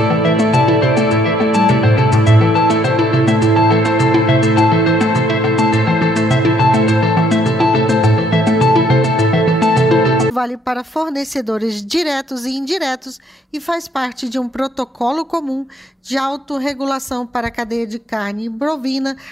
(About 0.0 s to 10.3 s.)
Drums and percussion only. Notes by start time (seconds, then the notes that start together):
0.10 low woodblock
0.39 shaker
0.54 low woodblock, shaker
0.97 low woodblock, shaker
1.11 shaker
1.40 low woodblock
1.54 shaker
1.69 shaker
1.83 low woodblock
2.12 shaker
2.27 shaker
2.41 low woodblock
2.70 shaker
2.85 low woodblock, shaker
3.28 low woodblock, shaker
3.42 shaker
3.71 low woodblock
3.85 shaker
4.00 shaker
4.14 low woodblock
4.43 shaker
4.58 low woodblock, shaker
5.01 low woodblock, shaker
5.15 shaker
5.44 low woodblock
5.58 shaker
5.73 shaker
5.87 low woodblock
6.16 shaker
6.31 low woodblock, shaker
6.74 low woodblock, shaker
6.88 shaker
7.17 low woodblock
7.32 shaker
7.46 shaker
7.60 low woodblock
7.89 shaker
8.04 low woodblock, shaker
8.47 low woodblock, shaker
8.61 shaker
8.90 low woodblock
9.04 shaker
9.19 shaker
9.33 low woodblock
9.62 shaker
9.77 low woodblock, shaker
10.20 low woodblock, shaker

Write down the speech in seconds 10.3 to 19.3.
vale para fornecedores diretos e indiretos e faz parte de um protocolo comum de autorregulação para a cadeia de carne bovina